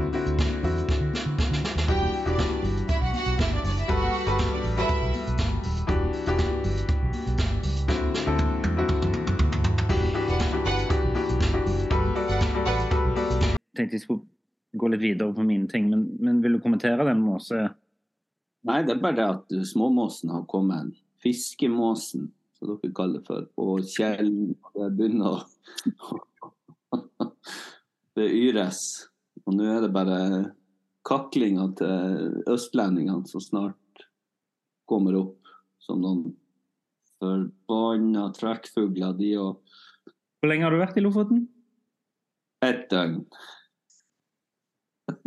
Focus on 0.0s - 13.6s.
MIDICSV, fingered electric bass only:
0, 0, Header, 1, 2, 480
1, 0, Start_track
1, 0, Key_signature, 1, "minor"
1, 0, Tempo, 500835
1, 1813, Time_signature, 4, 2, 24, 8
1, 13004, End_track
2, 0, Start_track
2, 0, Title_t, "Fingered electric bass"
2, 0, Program_c, 0, 33
2, 253, Note_on_c, 0, 38, 91
2, 427, Note_off_c, 0, 38, 0
2, 606, Note_on_c, 0, 40, 79
2, 780, Note_off_c, 0, 40, 0
2, 965, Note_on_c, 0, 50, 91
2, 1051, Note_off_c, 0, 50, 0
2, 1207, Note_on_c, 0, 50, 90
2, 1292, Note_off_c, 0, 50, 0
2, 1445, Note_on_c, 0, 50, 103
2, 1531, Note_off_c, 0, 50, 0
2, 1681, Note_on_c, 0, 39, 74
2, 1769, Note_off_c, 0, 39, 0
2, 1806, Note_on_c, 0, 28, 96
2, 1980, Note_off_c, 0, 28, 0
2, 2165, Note_on_c, 0, 28, 90
2, 2342, Note_off_c, 0, 28, 0
2, 2515, Note_on_c, 0, 31, 79
2, 2693, Note_off_c, 0, 31, 0
2, 2891, Note_on_c, 0, 35, 89
2, 2974, Note_off_c, 0, 35, 0
2, 3126, Note_on_c, 0, 35, 84
2, 3211, Note_off_c, 0, 35, 0
2, 3251, Note_on_c, 0, 31, 91
2, 3422, Note_off_c, 0, 31, 0
2, 3485, Note_on_c, 0, 30, 90
2, 3658, Note_off_c, 0, 30, 0
2, 3731, Note_on_c, 0, 31, 96
2, 3903, Note_off_c, 0, 31, 0
2, 4090, Note_on_c, 0, 31, 96
2, 4264, Note_off_c, 0, 31, 0
2, 4447, Note_on_c, 0, 33, 78
2, 4619, Note_off_c, 0, 33, 0
2, 4813, Note_on_c, 0, 35, 86
2, 4895, Note_off_c, 0, 35, 0
2, 5055, Note_on_c, 0, 35, 83
2, 5136, Note_off_c, 0, 35, 0
2, 5163, Note_on_c, 0, 31, 92
2, 5337, Note_off_c, 0, 31, 0
2, 5406, Note_on_c, 0, 27, 85
2, 5578, Note_off_c, 0, 27, 0
2, 5640, Note_on_c, 0, 28, 95
2, 5815, Note_off_c, 0, 28, 0
2, 6007, Note_on_c, 0, 28, 92
2, 6182, Note_off_c, 0, 28, 0
2, 6366, Note_on_c, 0, 31, 97
2, 6538, Note_off_c, 0, 31, 0
2, 6734, Note_on_c, 0, 35, 86
2, 6815, Note_off_c, 0, 35, 0
2, 6965, Note_on_c, 0, 35, 83
2, 7049, Note_off_c, 0, 35, 0
2, 7078, Note_on_c, 0, 31, 95
2, 7253, Note_off_c, 0, 31, 0
2, 7319, Note_on_c, 0, 37, 84
2, 7558, Note_off_c, 0, 37, 0
2, 7558, Note_on_c, 0, 38, 109
2, 7732, Note_off_c, 0, 38, 0
2, 7926, Note_on_c, 0, 38, 99
2, 8100, Note_off_c, 0, 38, 0
2, 8280, Note_on_c, 0, 40, 78
2, 8454, Note_off_c, 0, 40, 0
2, 8649, Note_on_c, 0, 42, 89
2, 8732, Note_off_c, 0, 42, 0
2, 8895, Note_on_c, 0, 42, 98
2, 8975, Note_off_c, 0, 42, 0
2, 8999, Note_on_c, 0, 38, 97
2, 9249, Note_off_c, 0, 38, 0
2, 9249, Note_on_c, 0, 39, 87
2, 9420, Note_off_c, 0, 39, 0
2, 9483, Note_on_c, 0, 28, 103
2, 9656, Note_off_c, 0, 28, 0
2, 9855, Note_on_c, 0, 28, 98
2, 10026, Note_off_c, 0, 28, 0
2, 10209, Note_on_c, 0, 31, 88
2, 10380, Note_off_c, 0, 31, 0
2, 10581, Note_on_c, 0, 35, 95
2, 10659, Note_off_c, 0, 35, 0
2, 10826, Note_on_c, 0, 35, 86
2, 10903, Note_off_c, 0, 35, 0
2, 10932, Note_on_c, 0, 31, 95
2, 11102, Note_off_c, 0, 31, 0
2, 11170, Note_on_c, 0, 30, 83
2, 11340, Note_off_c, 0, 30, 0
2, 11410, Note_on_c, 0, 31, 105
2, 11581, Note_off_c, 0, 31, 0
2, 11779, Note_on_c, 0, 31, 103
2, 11949, Note_off_c, 0, 31, 0
2, 12139, Note_on_c, 0, 33, 83
2, 12306, Note_off_c, 0, 33, 0
2, 12508, Note_on_c, 0, 35, 87
2, 12584, Note_off_c, 0, 35, 0
2, 12748, Note_on_c, 0, 35, 77
2, 12825, Note_off_c, 0, 35, 0
2, 12856, Note_on_c, 0, 31, 95
2, 13004, Note_off_c, 0, 31, 0
2, 13004, End_track
0, 0, End_of_file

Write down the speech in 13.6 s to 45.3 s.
tenkte jeg skulle gå litt videre på mine ting. Men, men vil du kommentere den måse... Nei, det er bare det at småmåsen har kommet. Fiskemåsen, som dere kaller det for. Og kjelen. Det begynner å Det yres. Og nå er det bare kaklinga til østlendingene som snart kommer opp som noen forbanna trekkfugler, de og Hvor lenge har du vært i Lofoten? ett døgn.